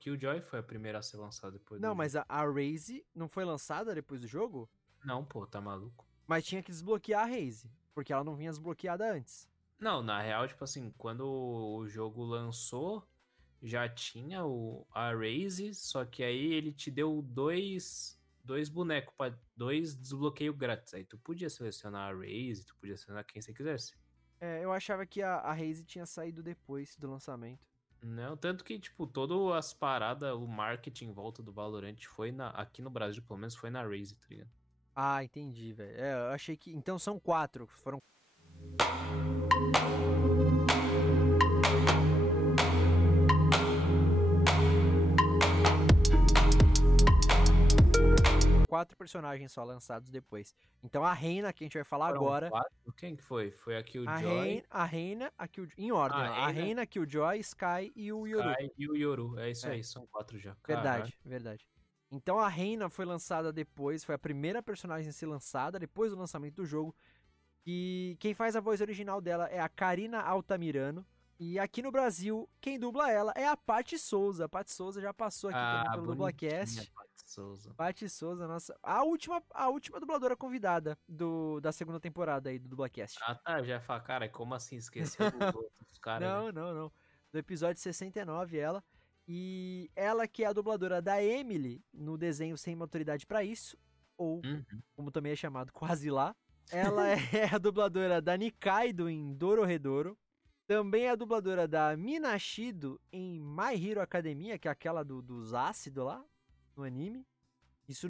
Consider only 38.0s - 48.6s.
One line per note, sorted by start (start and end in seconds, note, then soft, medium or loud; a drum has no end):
38.34 45.85 F2 medium
38.34 45.86 D#3 medium
38.34 45.91 C4 medium
38.34 45.85 G#4 medium
38.34 45.91 C5 medium
38.80 clap medium
39.51 low woodblock medium
39.75 clap medium
40.69 clap loud
41.41 low woodblock medium
41.64 clap loud
41.88 clap medium
42.59 clap loud
43.29 low woodblock medium
43.53 clap medium
44.47 clap loud
45.18 low woodblock medium
45.42 clap loud
45.65 clap medium
45.89 48.65 F1 medium
45.89 48.65 F3 medium
45.89 48.65 D#4 medium
45.89 48.65 G#4 medium
45.89 kick loud
46.05 closed hi-hat soft
46.13 47.75 D#4 medium
46.29 closed hi-hat medium
46.36 clap loud
46.52 closed hi-hat soft
46.60 kick medium
46.76 closed hi-hat medium
46.99 closed hi-hat soft
47.07 kick loud
47.07 low woodblock medium
47.22 closed hi-hat medium
47.30 clap loud
47.46 closed hi-hat soft
47.70 closed hi-hat medium
47.78 48.65 F4 soft
47.78 kick loud
47.94 48.19 A#4 medium
47.94 closed hi-hat soft
47.99 48.65 G#4 medium
48.12 48.65 A#4 medium
48.18 kick loud
48.18 closed hi-hat medium
48.25 clap loud
48.41 closed hi-hat soft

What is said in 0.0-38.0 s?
Killjoy foi a primeira a ser lançada depois Não, do mas a, a Raze não foi lançada depois do jogo? jogo. Não, pô, tá maluco. Mas tinha que desbloquear a Raze, porque ela não vinha desbloqueada antes. Não, na real, tipo assim, quando o jogo lançou, já tinha o, a Raze, só que aí ele te deu dois, dois bonecos, pra, dois desbloqueios grátis. Aí tu podia selecionar a Raze, tu podia selecionar quem você quisesse. É, eu achava que a, a Raze tinha saído depois do lançamento. Não, tanto que, tipo, todas as paradas, o marketing em volta do Valorant foi na, aqui no Brasil, pelo menos, foi na Raze, tá ligado? Ah, entendi, velho. É, eu achei que. Então são quatro. Foram